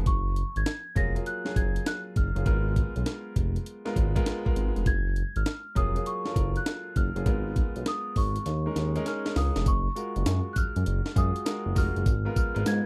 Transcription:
0.06 F#1 C#6, kick, closed hi-hat
0.36 closed hi-hat
0.56 G#1 G#6, closed hi-hat
0.66 snare, closed hi-hat
0.95 F1 F#3 A#3 F4 G#4 A#6, kick, closed hi-hat
1.15 F#3 A#3 F4 G#4, closed hi-hat
1.26 F#6, closed hi-hat
1.45 F#3 A#3 F4 G#4, snare
1.56 F#1 G#6, kick, closed hi-hat
1.76 closed hi-hat
1.86 F#6, snare, closed hi-hat
2.16 F#1 F6, kick, closed hi-hat
2.35 F#1 F#3 A#3 F4 G#4, closed hi-hat
2.45 G#1 G#3 B3 F4 A#4 F6, kick, closed hi-hat
2.76 kick, closed hi-hat
2.96 B1, closed hi-hat
3.06 snare, closed hi-hat
3.36 F1, kick, closed hi-hat
3.56 closed hi-hat
3.66 closed hi-hat
3.85 G#3 B3 F4 A#4, snare
3.96 G#1, kick, closed hi-hat
4.15 G#3 B3 F4 A#4, kick, closed hi-hat
4.26 snare, closed hi-hat
4.45 G#3 B3 F4 A#4, kick
4.56 G#1, closed hi-hat
4.76 F1, closed hi-hat
4.86 F#1 G#6, kick, closed hi-hat
5.16 closed hi-hat
5.36 G#1 F6, closed hi-hat
5.46 snare, closed hi-hat
5.75 F1 F#3 A#3 F4 G#4 D#6, kick, closed hi-hat
5.95 F#3 A#3 F4 G#4, closed hi-hat
6.06 C#6, closed hi-hat
6.25 F#3 A#3 F4 A4, snare
6.33 F#1 A#4, kick, closed hi-hat
6.56 F#6, closed hi-hat
6.66 snare, closed hi-hat
6.96 F#1 F6, kick, closed hi-hat
7.16 F#1 F#3 A#3 F4 G#4, closed hi-hat
7.26 G#1 G#3 B3 F4 A#4, kick, closed hi-hat
7.56 kick, closed hi-hat
7.76 B1, closed hi-hat
7.86 D#6, snare, closed hi-hat
8.16 G#1 C#6, kick, open hi-hat
8.36 closed hi-hat
8.46 D#2, snare, closed hi-hat
8.66 G#3 C#4 D#4 A#4
8.76 D#2, snare, closed hi-hat
8.96 G#3 C#4 D#4 A#4, closed hi-hat
9.06 G#5 F6, snare, closed hi-hat
9.25 G#3 C#4 D#4 A#4, snare
9.36 C#2 F5 D#6, snare, open hi-hat
9.56 F1, snare, closed hi-hat
9.66 F#1 C#6, kick, closed hi-hat, tambourine
9.96 G#3 F4 F#4 A#4, closed hi-hat, tambourine
10.16 F#1, closed hi-hat
10.26 F#2, snare, closed hi-hat, tambourine
10.53 F#2 F#6, kick, closed hi-hat, tambourine
10.58 F6
10.76 F#2, closed hi-hat
10.86 F#1, closed hi-hat
11.06 snare
11.16 F#2 G#3 F4 F#4 G#4 D#6, kick, closed hi-hat, tambourine
11.36 closed hi-hat
11.45 G#3 F4 F#4 A#4, snare, closed hi-hat, tambourine
11.66 F#1
11.75 F1 G#3 F4 F#4 A#4 F6, kick, open hi-hat, tambourine
11.96 F#1, closed hi-hat
12.06 G#1, kick, closed hi-hat, tambourine
12.25 G#3 B3 F4 A#4
12.36 F6, kick, closed hi-hat, tambourine
12.55 G#1 G#3 B3 F4 A#4, closed hi-hat
12.65 G#2 G#3 B3 F4 A#4 G#6, snare, closed hi-hat, tambourine

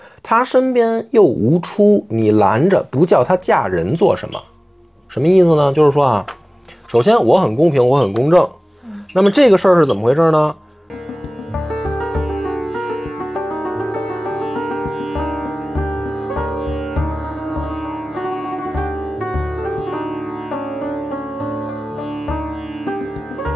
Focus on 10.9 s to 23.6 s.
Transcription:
Already playing: A2 D3 A#4 D5
10.91 D2, tabla te
11.09 tabla te
11.24 tabla ke
11.39 tabla te
11.48 A2
11.54 tabla na, tabla ge
11.70 A4
11.85 G4, tabla ge
12.00 A#4
12.05 D3
12.14 A4, tabla tin, tabla ge
12.29 G4
12.45 F#4
12.62 D3
12.74 A#4, tabla te
12.89 A4, tabla te
13.06 tabla ke
13.17 D2 F#4, tabla te
13.35 G4, tabla na
13.50 D#4
13.65 F#4
13.74 A2
13.80 G4
13.94 A4, tabla tin
14.09 F#4
14.25 G4, tabla na
14.30 D3
14.41 A4
14.55 A#4, tabla te
14.70 G4, tabla te
14.85 D3, tabla ke
15.00 tabla te
15.15 D#4, tabla na, tabla ge
15.41 D2
15.45 tabla te
15.75 G4, tabla na, tabla ge
15.95 A2
16.06 tabla te
16.30 C#5
16.36 A#4, tabla na, tabla ge
16.51 D3
16.67 tabla ge
16.96 A2 D#4, tabla na, tabla ge
17.03 D#4
17.11 D#4
17.18 D#4
17.24 D#4
17.31 D#4
17.37 D#4
17.44 D#4
17.49 D3 D#4
17.56 D#4, tabla tin, tabla ge
17.63 D#4
17.70 D#4
17.85 tabla na
18.07 D3
18.15 F#4, tabla na
18.24 F#4
18.31 F#4
18.37 F#4
18.44 F#4
18.51 F#4
18.58 F#4
18.64 D2 F#4
18.74 G4, tabla na, tabla ge
19.17 A2 F#4
19.34 tabla tin, tabla ge
19.58 A4
19.63 G4, tabla na
19.72 D3
19.78 tabla ke
19.87 F#4
19.93 D#4, tabla na
20.27 D3
20.51 C#4, tabla na
20.81 D2 D4, tabla na
21.10 C#4, tabla tin
21.38 A2 D4
21.69 tabla na
21.92 D3
21.98 tabla na
22.28 D#4, tabla na, tabla ge
22.47 D3
22.87 G4, tabla te
23.01 D2, tabla te
23.16 tabla ke
23.31 tabla te
23.38 C#5
23.45 A#4, tabla na, tabla ge

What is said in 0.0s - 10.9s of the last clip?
他身边又无出，你拦着不叫他嫁人做什么？什么意思呢？就是说啊，首先我很公平，我很公正。那么这个事儿是怎么回事呢？